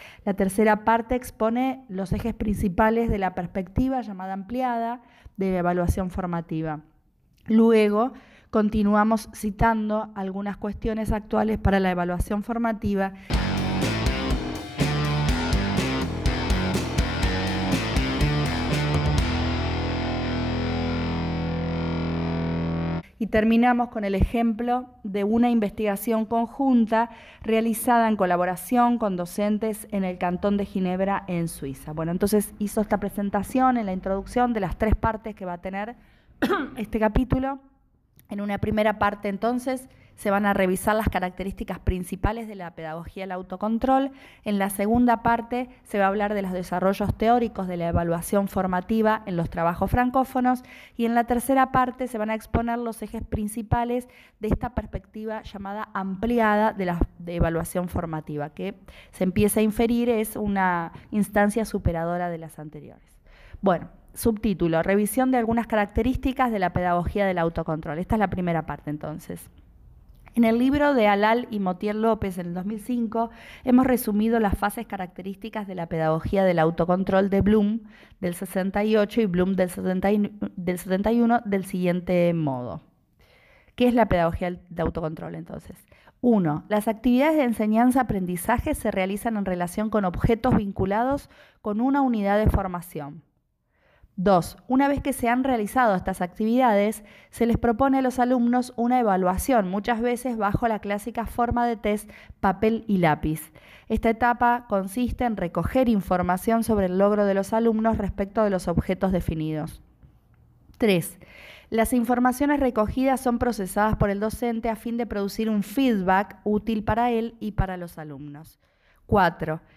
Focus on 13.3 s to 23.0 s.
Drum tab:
CC |----------------|x---------------|----------------|x---------------|
RD |x-x-x-x-x-x-x-x-|--x-x-x-x-x-x-x-|x-x-x-x-x-x-----|----------------|
SD |----o-------o---|----o-------o---|----o-------o---|----------------|
T2 |----------------|----------------|--------------o-|----------------|
FT |----------------|----------------|---------------o|----------------|
BD |o-----o-o-------|o-o-----o-o---o-|o-----o-o-------|o---------------|

CC |----------------|
RD |----------------|
SD |----------------|
T2 |----------------|
FT |----------------|
BD |----------------|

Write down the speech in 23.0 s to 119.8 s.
y terminamos con el ejemplo de una investigación conjunta realizada en colaboración con docentes en el Cantón de Ginebra en Suiza. Bueno, entonces hizo esta presentación en la introducción de las tres partes que va a tener este capítulo En una primera parte, entonces, se van a revisar las características principales de la pedagogía del autocontrol. En la segunda parte se va a hablar de los desarrollos teóricos de la evaluación formativa en los trabajos francófonos y en la tercera parte se van a exponer los ejes principales de esta perspectiva llamada ampliada de la evaluación formativa, que se empieza a inferir es una instancia superadora de las anteriores. Bueno, subtítulo, revisión de algunas características de la pedagogía del autocontrol. Esta es la primera parte entonces. En el libro de Alal y Motier López en el 2005 hemos resumido las fases características de la pedagogía del autocontrol de Bloom del 68 y Bloom del, 71 del siguiente modo. ¿Qué es la pedagogía de autocontrol entonces? Uno, Las actividades de enseñanza-aprendizaje se realizan en relación con objetos vinculados con una unidad de formación. Dos, una vez que se han realizado estas actividades, se les propone a los alumnos una evaluación, muchas veces bajo la clásica forma de test papel y lápiz. Esta etapa consiste en recoger información sobre el logro de los alumnos respecto de los objetos definidos. 3. Las informaciones recogidas son procesadas por el docente a fin de producir un feedback útil para él y para los alumnos. 4.